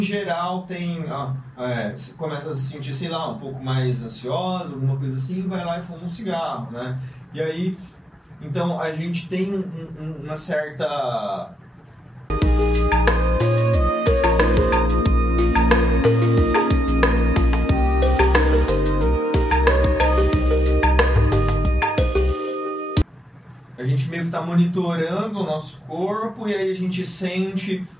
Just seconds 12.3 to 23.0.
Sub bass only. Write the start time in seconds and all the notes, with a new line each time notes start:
12.42 A#1
12.92 A#1
13.40 A#2
13.73 A#1
14.24 A#1
14.72 A#1
15.06 A#1
15.56 A#1
16.05 A#2
16.38 A#1
16.88 A#1
17.36 A#1
17.69 C2
18.19 C2
18.68 G1
19.01 C2
19.51 C2
20.00 C2
20.33 C2
20.83 C2
21.32 G1
21.65 C2
22.15 C2
22.97 F1